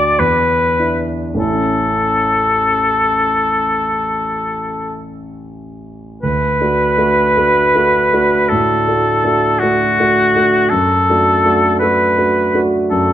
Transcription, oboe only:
Already playing: D5
0.19 B4
1.39 A4
6.22 B4
8.48 A4
9.59 F#4
10.69 A4
11.79 B4
12.90 A4

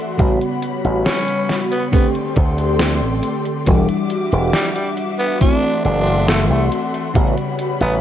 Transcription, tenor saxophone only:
1.05 C#4
1.72 B3
1.92 B3
4.54 G3
4.76 G3
5.19 B3
5.41 D4
5.85 D4
6.29 A3
6.51 A3
7.82 B3

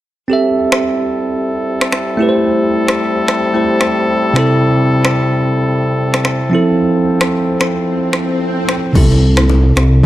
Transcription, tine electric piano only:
0.28 C4 G4 A4
0.33 E5
2.17 A3 E4 G4
2.22 B4
2.29 C5
3.54 A3 E4 G4 C5
4.34 C3 C4 E4
4.39 A4
6.50 F3 C4 E4
6.55 A4
8.93 C3 C4 E4
8.98 A4

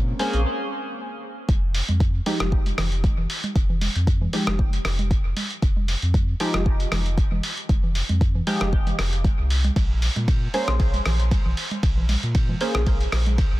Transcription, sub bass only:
Already playing: A#2
0.33 A#1
1.49 F1
1.89 F2
2.40 F1
2.78 F1
3.18 F1
3.56 F1
3.95 F2
4.47 F1
4.85 F1
5.25 F1
5.62 F1
6.02 F2
6.54 F1
6.92 F1
7.32 F1
7.69 F1
8.09 F2
8.61 F1
8.99 F1
9.39 C2
9.76 A#1
10.16 A#2
10.68 A#1
11.06 A#1
11.45 A#1
11.83 A#1
12.23 A#2
12.75 A#1
13.12 A#1
13.52 A#1

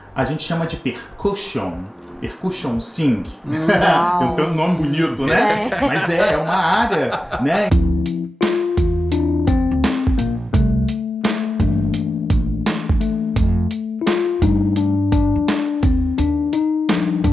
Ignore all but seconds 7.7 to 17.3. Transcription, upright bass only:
7.72 D2
8.77 E2
9.71 D2
10.19 A#1
10.54 C2
11.60 G1
12.30 A#1
13.36 F2
14.42 G2
15.36 F2
15.83 D#2
16.19 D#2
17.24 G2

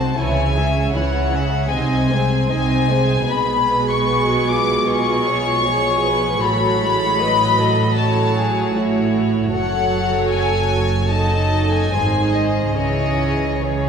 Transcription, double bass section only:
0.17 C#2
0.93 C#2
1.72 C2
2.50 C2
3.29 B1
6.42 A1
9.53 F#1
11.91 G#1
12.76 C#2

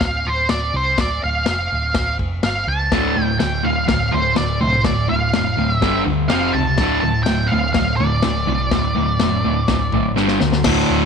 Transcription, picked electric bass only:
0.01 D1
0.25 D1
0.50 D1
0.73 C2
0.98 D1
1.23 D1
1.48 F1
1.72 D1
1.95 D1
2.19 F1
2.43 G1
2.67 C#2
2.92 D1
3.16 D1
3.41 D1
3.64 D1
3.88 D1
4.14 D1
4.38 D1
4.63 C2
4.85 D1
5.10 D1
5.34 F1
5.58 D1
5.82 G1
6.07 D2
6.30 F1
6.54 C#2
6.78 D1
7.03 D1
7.27 D1
7.52 D1
7.75 D1
8.00 D1
8.24 D1
8.47 C2
8.72 D1
8.96 D1
9.19 F1
9.44 D1
9.68 D1
9.92 A1
10.16 G1
10.41 D2
10.64 D1
10.90 D1

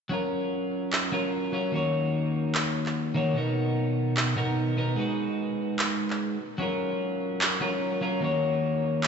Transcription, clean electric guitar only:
0.09 F#3 C#4 F4
0.13 A#4
1.12 F#3 C#4 F4 A#4
1.52 F#3 C#4 F4 A#4
1.72 D#3 A#3 F#4 C#5
3.15 D#3 A#3 F#4 C#5
3.34 B2 B3 D#4
3.38 A#4
4.36 B2 B3 D#4 A#4
4.77 B2 B3 D#4 A#4
4.96 G#3 D#4 F#4 B4
6.58 F#3 C#4 F4
6.62 A#4
7.61 F#3 C#4 F4 A#4
8.01 F#3 C#4 F4 A#4
8.20 D#3 A#3 F#4 C#5

